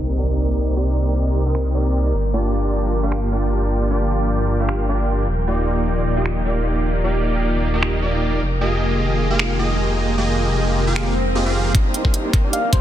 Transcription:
Already playing: detuned saw bass C2, analog synth pad A#3, supersaw synth C4 D#4 G4 A#4 D#5, harp C4 D4 G#4, impact
0.09 harp A#3
0.18 supersaw synth C4 D#4 G4 A#4 D5
0.28 harp D4
0.48 harp A#3
0.68 harp A#3
0.76 supersaw synth C4 D#4 G4 A#4 D5
0.87 harp D4
1.07 harp A#3
1.26 harp A#3
1.46 supersaw synth C4 D#4 G4 A#4 D#5, harp D4
1.55 finger snap
1.66 harp A#3
1.75 supersaw synth C4 D#4 G4 A#4 D5
1.85 harp A#3
2.05 harp D4
2.14 detuned saw bass G1, analog synth pad F3 G5
2.25 harp A#3
2.33 supersaw synth A#3 D4 F4 G4 D5
2.44 harp A#3
2.64 harp F4
2.83 harp A#3
3.03 harp A#3, supersaw synth A#3 D4 F4 G4 F5
3.12 finger snap
3.23 harp F4
3.32 supersaw synth A#3 D4 F4 G4 D5
3.42 harp A#3
3.62 harp A#3
3.81 harp F4
3.90 supersaw synth A#3 D4 F4 G4 D5
4.01 harp A#3
4.21 harp A#3
4.40 harp F4
4.60 harp A#3, supersaw synth A#3 D4 F4 G4 F5
4.69 finger snap
4.79 harp A#3
4.89 supersaw synth A#3 D4 F4 G4 D5
4.99 harp F4
5.19 harp A#3
5.28 detuned saw bass D#1, analog synth pad D5
5.38 harp A#3
5.47 supersaw synth A#3 D#4 F4 G4 D5
5.58 harp D#4
5.78 harp A#3
5.97 harp A#3
6.16 supersaw synth A#3 D#4 F4 G4 D#5, harp D#4
6.26 finger snap
6.36 harp A#3
6.45 supersaw synth A#3 D#4 F4 G4 D5
6.56 harp A#3
6.75 harp D#4
6.95 harp A#3
7.04 supersaw synth A#3 D#4 F4 G4 D5
7.15 harp A#3
7.34 harp D#4
7.54 harp A#3
7.74 supersaw synth A#3 D#4 F4 G4 D#5, harp A#3
7.83 finger snap
7.93 harp D#4
8.02 supersaw synth A#3 D#4 F4 G4 D5
8.13 harp A#3
8.33 harp A#3
8.41 detuned saw bass F1, analog synth pad D#3 G#3 A#3
8.52 harp D#4
8.61 supersaw synth A#3 F4 G4 G#4 D#5
8.72 harp A#3
8.91 harp A#3
9.11 harp D#4
9.30 supersaw synth A#3 F4 G4 G#4 F5, harp A#3
9.39 finger snap
9.50 harp A#3
9.59 supersaw synth A#3 F4 G4 G#4 D#5
9.70 harp D#4
9.89 harp A#3
10.09 harp A#3
10.18 supersaw synth A#3 F4 G4 G#4 D#5
10.28 harp D#4
10.48 harp A#3
10.68 harp A#3
10.87 supersaw synth A#3 F4 G4 G#4 F5, harp D#4
10.96 finger snap, swell
11.07 harp A#3
11.16 harp C4
11.35 supersaw synth A#3 F4 G4 G#4 D#5, harp G#4
11.46 supersaw synth A#3 F4 G4 G#4 F5
11.55 harp G#4
11.74 detuned saw bass C2, supersaw synth A#3 D4 D#4 C5, analog synth pad A#3, kick, closed hi-hat, riser
11.85 harp A#3
11.94 closed hi-hat
12.05 harp A#3, kick
12.14 closed hi-hat
12.24 harp D4
12.33 kick, closed hi-hat
12.44 detuned saw bass C2, supersaw synth A#3 D4 D#4 G4 D5, harp A#3
12.53 soft synth lead F5, closed hi-hat
12.64 harp A#3
12.73 detuned saw bass C2, supersaw synth A#3 D4 D#4 G4 C5, soft synth lead C5, kick, closed hi-hat

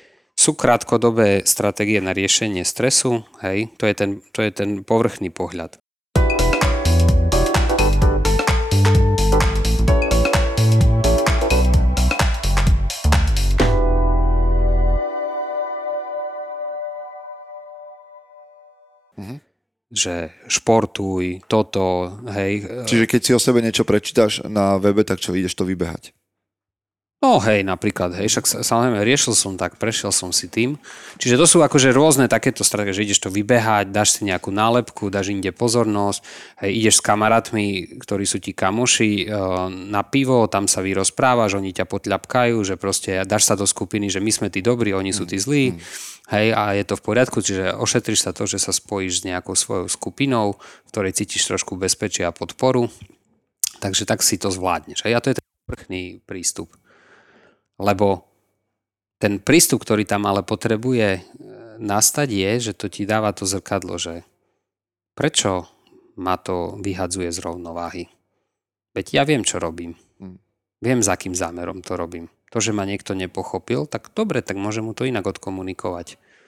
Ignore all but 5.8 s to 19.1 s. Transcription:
6.15 synth stab D4 E4 F#4 G4 B4, harp B4, kick, closed hi-hat
6.30 claves
6.39 analog synth bass E1, harp B4, cross-stick, open hi-hat
6.53 cross-stick, claves
6.62 harp C#5, kick, clap, closed hi-hat
6.85 analog synth bass E2, open hi-hat
7.00 closed hi-hat
7.09 kick, closed hi-hat
7.32 analog synth bass E1, synth stab D4 E4 F#4 G4 C#5, open hi-hat
7.46 closed hi-hat
7.55 kick, clap
7.69 synth stab D4 E4 F#4 G4 B4, closed hi-hat
7.78 analog synth bass G1, synth stab D4 F#4 G4 A4 B4, open hi-hat, claves
7.93 closed hi-hat
8.02 synth stab D4 F#4 G4 A4 B4, kick, closed hi-hat
8.25 analog synth bass G1, harp A4, cross-stick, open hi-hat
8.39 cross-stick
8.48 kick, clap, closed hi-hat
8.71 analog synth bass G2, open hi-hat
8.85 harp A4, clap, closed hi-hat
8.95 kick, closed hi-hat
9.18 analog synth bass G1, open hi-hat
9.32 synth stab D4 F#4 G4 A4 B4, closed hi-hat
9.41 kick, clap
9.56 closed hi-hat
9.64 analog synth bass A1, open hi-hat
9.79 analog synth bass A1, closed hi-hat
9.88 synth stab C#4 E4 G4 A4 B4, harp C#5, ambient pad E5 G5 B5 C#6, kick, closed hi-hat
10.02 claves
10.11 analog synth bass A1, harp C#5, cross-stick, open hi-hat
10.25 cross-stick, claves
10.34 harp C#5, kick, clap, closed hi-hat
10.57 analog synth bass A2, open hi-hat
10.72 closed hi-hat
10.81 kick, closed hi-hat
11.04 analog synth bass A1, synth stab C#4 E4 G4 A4 C#5, open hi-hat
11.18 closed hi-hat
11.27 kick, clap
11.41 synth stab C#4 E4 G4 A4 B4, closed hi-hat
11.50 analog synth bass B1, synth stab C#4 D4 F#4 A4 B4, open hi-hat, claves
11.65 closed hi-hat
11.74 kick, closed hi-hat
11.97 analog synth bass B1, cross-stick, open hi-hat
12.11 cross-stick, claves
12.20 kick, clap, closed hi-hat
12.34 closed hi-hat
12.43 analog synth bass F#1, open hi-hat
12.58 clap, closed hi-hat
12.67 kick, closed hi-hat
12.90 open hi-hat
13.04 analog synth bass D2, closed hi-hat
13.13 kick, clap
13.27 analog synth bass F#1, closed hi-hat
13.37 open hi-hat
13.51 closed hi-hat
13.60 analog synth bass E1, synth stab D4 E4 F#4 G4 B4, harp B4, ambient pad D5 F#5 B5, snare, floor tom

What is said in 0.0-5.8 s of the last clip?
sú krátkodobé stratégie na riešenie stresu, hej, to je ten, to je ten povrchný pohľad.